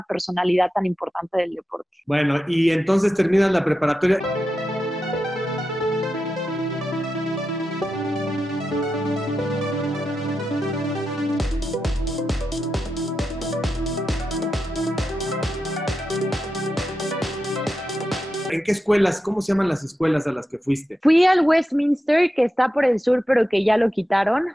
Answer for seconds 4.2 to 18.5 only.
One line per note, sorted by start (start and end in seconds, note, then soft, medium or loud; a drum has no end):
4.20 7.78 C3 medium
4.20 7.78 E3 medium
4.20 6.01 A3 medium
4.20 7.78 E4 medium
4.20 5.04 C5 medium
4.20 4.33 E5 loud
4.35 4.44 A4 medium
4.46 4.55 A4 medium
4.57 4.66 E5 medium
4.69 4.77 A4 medium
4.80 4.89 A4 medium
4.91 5.00 A4 medium
5.02 5.11 F#5 medium
5.13 5.22 A4 medium
5.13 5.71 B4 medium
5.24 5.33 G5 medium
5.36 5.45 A4 medium
5.47 5.56 A4 medium
5.58 5.67 F#5 medium
5.69 5.78 A4 medium
5.80 7.73 A4 medium
5.80 5.89 A4 medium
5.91 6.00 A4 medium
6.03 11.36 G3 medium
6.03 6.12 C5 loud
6.14 6.23 E4 medium
6.25 6.34 E4 medium
6.36 6.45 C5 medium
6.47 6.56 E4 medium
6.58 6.68 E4 medium
6.70 6.79 E4 medium
6.81 6.90 D5 medium
6.92 7.01 E4 medium
7.03 7.12 E5 medium
7.15 7.24 E4 medium
7.26 7.35 E4 medium
7.37 7.46 D5 medium
7.48 7.57 E4 medium
7.60 7.68 E4 medium
7.71 7.80 E4 medium
7.82 11.36 A2 medium
7.82 11.36 D3 medium
7.82 9.59 D4 loud
7.82 8.62 G4 medium
7.82 7.91 D5 loud
7.93 8.02 D4 medium
8.04 8.13 D4 medium
8.15 8.24 D5 medium
8.27 8.36 D4 medium
8.38 8.47 D4 medium
8.49 8.58 D4 medium
8.60 8.69 E5 medium
8.71 8.80 D4 medium
8.71 9.29 A4 medium
8.82 8.91 F#5 medium
8.94 9.03 D4 medium
9.05 9.14 D4 medium
9.16 9.25 E5 medium
9.27 9.36 D4 medium
9.38 9.48 D4 medium
9.38 11.31 B4 medium
9.50 9.59 D4 medium
9.61 11.38 E4 medium
9.61 9.70 D5 loud
9.72 9.81 D4 medium
9.83 9.92 D4 medium
9.94 10.03 D5 medium
10.06 10.15 D4 medium
10.17 10.26 D4 medium
10.28 10.37 D4 medium
10.39 10.48 B4 medium
10.51 10.59 D4 medium
10.62 10.71 G4 medium
10.73 10.82 D4 medium
10.84 10.93 D4 medium
10.95 11.04 G4 medium
11.06 11.15 D4 medium
11.18 11.27 D4 medium
11.29 11.38 D4 medium
11.40 14.95 B2 medium
11.40 18.50 E3 medium
11.40 18.50 G3 medium
11.40 13.17 D4 medium
11.40 11.49 G4 medium
11.40 11.49 B4 loud
11.40 11.49 B4 medium
11.40 kick loud
11.40 snare soft
11.40 closed hi-hat medium
11.51 11.60 E4 medium
11.51 closed hi-hat medium
11.62 11.71 E4 medium
11.62 open hi-hat loud
11.73 11.83 G4 medium
11.73 11.82 B4 medium
11.73 11.83 B4 medium
11.73 closed hi-hat medium
11.85 11.94 E4 medium
11.85 kick loud
11.85 snare soft
11.85 closed hi-hat medium
11.96 12.05 E4 medium
11.96 closed hi-hat medium
12.07 12.16 E4 medium
12.07 open hi-hat medium
12.18 12.27 E4 medium
12.18 12.27 C5 medium
12.18 closed hi-hat medium
12.29 12.38 E4 medium
12.29 12.39 E4 medium
12.29 kick loud
12.29 snare medium
12.29 closed hi-hat medium
12.41 12.50 B4 medium
12.41 12.50 D5 medium
12.41 closed hi-hat medium
12.52 12.61 E4 medium
12.52 open hi-hat loud
12.57 closed hi-hat medium
12.63 12.72 E4 medium
12.63 closed hi-hat medium
12.74 12.83 G4 medium
12.74 12.83 B4 medium
12.74 kick loud
12.74 snare soft
12.74 closed hi-hat medium
12.85 12.94 E4 medium
12.85 12.95 E4 medium
12.85 closed hi-hat medium
12.85 high conga medium
12.97 13.06 E4 medium
12.97 open hi-hat medium
13.08 13.17 E4 medium
13.08 closed hi-hat medium
13.19 14.96 E4 medium
13.19 13.28 B4 medium
13.19 13.28 D5 loud
13.19 kick loud
13.19 snare medium
13.19 closed hi-hat medium
13.30 13.39 E4 medium
13.30 closed hi-hat soft
13.41 13.50 E4 medium
13.41 open hi-hat loud
13.41 high conga medium
13.52 13.62 B4 medium
13.52 13.62 D5 loud
13.52 13.62 D5 medium
13.52 closed hi-hat medium
13.64 13.73 E4 medium
13.64 kick loud
13.64 snare medium
13.64 closed hi-hat medium
13.75 13.84 E4 medium
13.75 closed hi-hat medium
13.86 13.95 E4 medium
13.86 open hi-hat medium
13.97 14.06 G4 medium
13.97 14.06 E5 medium
13.97 closed hi-hat medium
14.08 14.17 E4 medium
14.08 14.18 E4 medium
14.08 kick loud
14.08 snare medium
14.08 closed hi-hat medium
14.19 14.29 D5 medium
14.19 14.29 F#5 medium
14.19 closed hi-hat medium
14.31 14.40 E4 medium
14.31 open hi-hat loud
14.37 closed hi-hat medium
14.42 14.51 E4 medium
14.42 closed hi-hat medium
14.42 high conga medium
14.53 14.62 G4 medium
14.53 14.62 E5 medium
14.53 14.62 E5 loud
14.53 kick loud
14.53 snare medium
14.53 closed hi-hat medium
14.64 14.74 E4 medium
14.64 closed hi-hat medium
14.76 14.85 E4 medium
14.76 open hi-hat medium
14.87 14.96 E4 medium
14.87 closed hi-hat medium
14.98 18.50 C3 medium
14.98 18.50 D4 loud
14.98 15.07 C5 medium
14.98 15.07 E5 loud
14.98 kick loud
14.98 snare medium
14.98 closed hi-hat medium
15.09 15.18 G4 medium
15.09 closed hi-hat soft
15.20 15.29 G4 medium
15.20 15.30 G4 medium
15.20 open hi-hat loud
15.32 15.41 C5 medium
15.32 15.41 E5 loud
15.32 15.41 E5 medium
15.32 closed hi-hat medium
15.43 15.52 G4 medium
15.43 kick loud
15.43 snare medium
15.43 closed hi-hat medium
15.54 15.63 G4 medium
15.54 closed hi-hat medium
15.65 15.74 G4 medium
15.65 open hi-hat medium
15.76 15.86 D5 medium
15.76 15.85 F#5 medium
15.76 15.86 F#5 medium
15.76 closed hi-hat soft
15.88 15.97 G4 medium
15.88 kick loud
15.88 snare medium
15.88 closed hi-hat medium
15.99 16.08 E5 medium
15.99 16.08 G5 medium
15.99 closed hi-hat soft
16.10 16.19 G4 medium
16.10 open hi-hat loud
16.16 closed hi-hat medium
16.21 16.30 G4 medium
16.21 closed hi-hat medium
16.32 16.42 E5 medium
16.32 16.42 G5 medium
16.32 kick loud
16.32 snare medium
16.32 closed hi-hat medium
16.44 16.53 G4 medium
16.44 closed hi-hat medium
16.44 high conga medium
16.55 16.64 G4 medium
16.55 open hi-hat loud
16.66 16.75 G4 medium
16.66 closed hi-hat medium
16.77 16.86 B4 medium
16.77 16.86 D5 loud
16.77 kick loud
16.77 snare medium
16.77 closed hi-hat medium
16.88 16.97 G4 medium
16.88 16.98 G4 medium
16.88 closed hi-hat soft
17.00 17.09 G4 medium
17.00 open hi-hat loud
17.00 high conga medium
17.11 17.20 B4 medium
17.11 17.20 D5 medium
17.11 closed hi-hat medium
17.22 17.31 G4 medium
17.22 kick loud
17.22 snare medium
17.22 closed hi-hat medium
17.33 17.42 G4 medium
17.33 closed hi-hat soft
17.44 17.53 G4 medium
17.44 17.54 G4 medium
17.44 open hi-hat medium
17.56 17.65 C5 medium
17.56 17.65 E5 medium
17.56 closed hi-hat medium
17.67 17.76 G4 medium
17.67 kick loud
17.67 snare medium
17.67 closed hi-hat medium
17.78 17.87 E5 medium
17.78 17.87 G5 medium
17.78 closed hi-hat soft
17.89 17.98 G4 medium
17.89 open hi-hat loud
17.95 closed hi-hat medium
18.00 18.09 G4 medium
18.00 closed hi-hat medium
18.00 high conga medium
18.11 18.20 E5 medium
18.11 18.20 G5 medium
18.11 18.21 G5 loud
18.11 kick loud
18.11 snare medium
18.11 closed hi-hat medium
18.22 18.32 G4 medium
18.22 closed hi-hat soft
18.34 18.43 G4 medium
18.34 open hi-hat medium
18.45 18.50 G4 medium
18.45 closed hi-hat soft